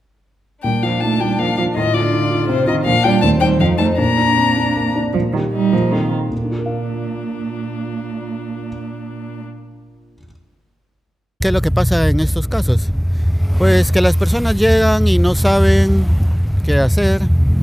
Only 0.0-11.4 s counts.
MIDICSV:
0, 0, Header, 1, 5, 480
1, 0, Start_track
1, 0, Key_signature, -2, "major"
1, 0, Tempo, 370599
1, 838, Time_signature, 3, 2, 24, 8
1, 5156, Tempo, 390371
1, 14279, End_track
2, 0, Start_track
2, 0, Title_t, "Violin"
2, 0, Program_c, 0, 40
2, 814, Note_on_c, 0, 79, 62
2, 1070, Note_on_c, 0, 77, 48
2, 1089, Note_off_c, 0, 79, 0
2, 1297, Note_on_c, 0, 81, 57
2, 1316, Note_off_c, 0, 77, 0
2, 1555, Note_on_c, 0, 79, 49
2, 1575, Note_off_c, 0, 81, 0
2, 1795, Note_on_c, 0, 77, 58
2, 1815, Note_off_c, 0, 79, 0
2, 2018, Note_off_c, 0, 77, 0
2, 2026, Note_on_c, 0, 77, 51
2, 2124, Note_off_c, 0, 77, 0
2, 2266, Note_on_c, 0, 75, 74
2, 2507, Note_on_c, 0, 74, 65
2, 2526, Note_off_c, 0, 75, 0
2, 3213, Note_off_c, 0, 74, 0
2, 3221, Note_on_c, 0, 72, 62
2, 3451, Note_off_c, 0, 72, 0
2, 3459, Note_on_c, 0, 75, 66
2, 3556, Note_off_c, 0, 75, 0
2, 3694, Note_on_c, 0, 77, 74
2, 3935, Note_on_c, 0, 79, 76
2, 3954, Note_off_c, 0, 77, 0
2, 4162, Note_off_c, 0, 79, 0
2, 4170, Note_on_c, 0, 81, 66
2, 4268, Note_off_c, 0, 81, 0
2, 4404, Note_on_c, 0, 79, 76
2, 4504, Note_off_c, 0, 79, 0
2, 4664, Note_on_c, 0, 77, 57
2, 4762, Note_off_c, 0, 77, 0
2, 4891, Note_on_c, 0, 81, 64
2, 4994, Note_off_c, 0, 81, 0
2, 5152, Note_on_c, 0, 82, 73
2, 6321, Note_off_c, 0, 82, 0
2, 7058, Note_on_c, 0, 63, 42
2, 7538, Note_on_c, 0, 65, 42
2, 7557, Note_off_c, 0, 63, 0
2, 7779, Note_off_c, 0, 65, 0
2, 8021, Note_on_c, 0, 62, 28
2, 11849, Note_off_c, 0, 62, 0
2, 14279, End_track
3, 0, Start_track
3, 0, Title_t, "Grand piano"
3, 0, Program_c, 1, 0
3, 828, Note_on_c, 1, 46, 40
3, 1073, Note_on_c, 1, 65, 32
3, 1083, Control_c, 1, 64, 127
3, 1316, Note_on_c, 1, 63, 30
3, 1461, Note_off_c, 1, 65, 0
3, 1559, Note_off_c, 1, 63, 0
3, 1560, Note_on_c, 1, 65, 29
3, 1793, Note_on_c, 1, 58, 35
3, 1944, Note_off_c, 1, 65, 0
3, 2043, Note_on_c, 1, 65, 37
3, 2179, Note_off_c, 1, 58, 0
3, 2230, Note_off_c, 1, 46, 0
3, 2280, Note_off_c, 1, 65, 0
3, 2282, Note_on_c, 1, 45, 48
3, 2302, Control_c, 1, 64, 0
3, 2509, Control_c, 1, 64, 127
3, 2512, Note_on_c, 1, 65, 40
3, 2756, Note_on_c, 1, 63, 43
3, 2895, Note_off_c, 1, 65, 0
3, 2988, Note_on_c, 1, 65, 35
3, 2993, Note_off_c, 1, 63, 0
3, 3228, Note_on_c, 1, 60, 40
3, 3372, Note_off_c, 1, 65, 0
3, 3463, Note_on_c, 1, 65, 43
3, 3611, Note_off_c, 1, 60, 0
3, 3666, Note_off_c, 1, 45, 0
3, 3703, Note_on_c, 1, 46, 57
3, 3704, Note_off_c, 1, 65, 0
3, 3730, Control_c, 1, 64, 0
3, 3922, Control_c, 1, 64, 127
3, 3944, Note_on_c, 1, 65, 41
3, 3946, Note_on_c, 1, 74, 42
3, 4158, Note_off_c, 1, 65, 0
3, 4159, Note_off_c, 1, 74, 0
3, 4165, Note_off_c, 1, 46, 0
3, 4177, Note_on_c, 1, 39, 55
3, 4205, Control_c, 1, 64, 0
3, 4403, Control_c, 1, 64, 127
3, 4414, Note_on_c, 1, 63, 37
3, 4416, Note_on_c, 1, 72, 36
3, 4634, Note_off_c, 1, 63, 0
3, 4636, Note_off_c, 1, 72, 0
3, 4646, Note_off_c, 1, 39, 0
3, 4653, Note_on_c, 1, 41, 40
3, 4689, Control_c, 1, 64, 0
3, 4881, Control_c, 1, 64, 127
3, 4900, Note_on_c, 1, 63, 37
3, 4906, Note_on_c, 1, 72, 37
3, 5127, Note_off_c, 1, 63, 0
3, 5131, Note_off_c, 1, 72, 0
3, 5136, Note_off_c, 1, 41, 0
3, 5157, Note_on_c, 1, 46, 50
3, 5183, Control_c, 1, 64, 0
3, 5359, Control_c, 1, 64, 127
3, 5395, Note_on_c, 1, 62, 34
3, 5638, Note_on_c, 1, 60, 36
3, 5775, Note_off_c, 1, 62, 0
3, 5871, Note_on_c, 1, 62, 34
3, 5873, Note_off_c, 1, 60, 0
3, 6115, Note_on_c, 1, 58, 30
3, 6251, Note_off_c, 1, 62, 0
3, 6356, Note_on_c, 1, 62, 43
3, 6494, Note_off_c, 1, 58, 0
3, 6542, Note_off_c, 1, 46, 0
3, 6590, Note_off_c, 1, 62, 0
3, 6596, Note_on_c, 1, 46, 43
3, 6608, Control_c, 1, 64, 0
3, 6820, Note_off_c, 1, 46, 0
3, 6833, Note_on_c, 1, 58, 29
3, 6835, Note_on_c, 1, 63, 29
3, 6838, Control_c, 1, 64, 127
3, 6840, Note_on_c, 1, 67, 31
3, 7253, Note_off_c, 1, 58, 0
3, 7254, Note_off_c, 1, 63, 0
3, 7257, Note_off_c, 1, 67, 0
3, 7299, Note_on_c, 1, 46, 39
3, 7319, Control_c, 1, 64, 0
3, 7528, Note_off_c, 1, 46, 0
3, 7535, Note_on_c, 1, 60, 28
3, 7538, Note_on_c, 1, 63, 25
3, 7546, Note_on_c, 1, 69, 28
3, 7548, Control_c, 1, 64, 127
3, 7973, Note_off_c, 1, 60, 0
3, 7974, Note_off_c, 1, 63, 0
3, 7979, Note_off_c, 1, 69, 0
3, 8012, Note_on_c, 1, 46, 27
3, 8046, Control_c, 1, 64, 0
3, 8101, Note_on_c, 1, 58, 22
3, 8186, Note_on_c, 1, 62, 24
3, 8253, Control_c, 1, 64, 127
3, 8271, Note_on_c, 1, 65, 23
3, 8360, Note_on_c, 1, 70, 26
3, 8446, Note_on_c, 1, 77, 25
3, 10938, Control_c, 1, 64, 0
3, 12706, Note_off_c, 1, 46, 0
3, 12750, Note_off_c, 1, 58, 0
3, 12793, Note_off_c, 1, 62, 0
3, 12835, Note_off_c, 1, 65, 0
3, 12879, Note_off_c, 1, 70, 0
3, 12923, Note_off_c, 1, 77, 0
3, 14279, End_track
4, 0, Start_track
4, 0, Title_t, "Violin"
4, 0, Program_c, 2, 40
4, 852, Note_on_c, 2, 62, 33
4, 2278, Note_on_c, 2, 65, 40
4, 2298, Note_off_c, 2, 62, 0
4, 3707, Note_off_c, 2, 65, 0
4, 3720, Note_on_c, 2, 62, 45
4, 4178, Note_on_c, 2, 60, 51
4, 4198, Note_off_c, 2, 62, 0
4, 4666, Note_on_c, 2, 63, 45
4, 4685, Note_off_c, 2, 60, 0
4, 5160, Note_on_c, 2, 62, 44
4, 5179, Note_off_c, 2, 63, 0
4, 6349, Note_off_c, 2, 62, 0
4, 14279, End_track
5, 0, Start_track
5, 0, Title_t, "Cello"
5, 0, Program_c, 3, 42
5, 835, Note_on_c, 3, 55, 53
5, 932, Note_off_c, 3, 55, 0
5, 1085, Note_on_c, 3, 53, 41
5, 1318, Note_off_c, 3, 53, 0
5, 1335, Note_on_c, 3, 57, 57
5, 1563, Note_off_c, 3, 57, 0
5, 1578, Note_on_c, 3, 55, 43
5, 1792, Note_off_c, 3, 55, 0
5, 1800, Note_on_c, 3, 53, 58
5, 1896, Note_off_c, 3, 53, 0
5, 2043, Note_on_c, 3, 53, 54
5, 2138, Note_off_c, 3, 53, 0
5, 2279, Note_on_c, 3, 51, 56
5, 2374, Note_off_c, 3, 51, 0
5, 2517, Note_on_c, 3, 50, 62
5, 3219, Note_on_c, 3, 48, 61
5, 3239, Note_off_c, 3, 50, 0
5, 3470, Note_on_c, 3, 51, 61
5, 3489, Note_off_c, 3, 48, 0
5, 3695, Note_off_c, 3, 51, 0
5, 3703, Note_on_c, 3, 53, 67
5, 3798, Note_off_c, 3, 53, 0
5, 3942, Note_on_c, 3, 55, 70
5, 4164, Note_off_c, 3, 55, 0
5, 4172, Note_on_c, 3, 57, 67
5, 4269, Note_off_c, 3, 57, 0
5, 4411, Note_on_c, 3, 55, 51
5, 4642, Note_off_c, 3, 55, 0
5, 4649, Note_on_c, 3, 53, 67
5, 4879, Note_off_c, 3, 53, 0
5, 4887, Note_on_c, 3, 57, 62
5, 4991, Note_off_c, 3, 57, 0
5, 5149, Note_on_c, 3, 58, 57
5, 6320, Note_off_c, 3, 58, 0
5, 6574, Note_on_c, 3, 53, 62
5, 6671, Note_off_c, 3, 53, 0
5, 6810, Note_on_c, 3, 51, 44
5, 6907, Note_off_c, 3, 51, 0
5, 7049, Note_on_c, 3, 55, 66
5, 7299, Note_on_c, 3, 53, 56
5, 7317, Note_off_c, 3, 55, 0
5, 7533, Note_on_c, 3, 51, 54
5, 7552, Note_off_c, 3, 53, 0
5, 7771, Note_off_c, 3, 51, 0
5, 7778, Note_on_c, 3, 51, 37
5, 7876, Note_off_c, 3, 51, 0
5, 8026, Note_on_c, 3, 46, 33
5, 11852, Note_off_c, 3, 46, 0
5, 14279, End_track
0, 0, End_of_file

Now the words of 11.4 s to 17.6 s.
¿qué es lo que pasa en estos casos? Pues que las personas llegan y no saben qué hacer,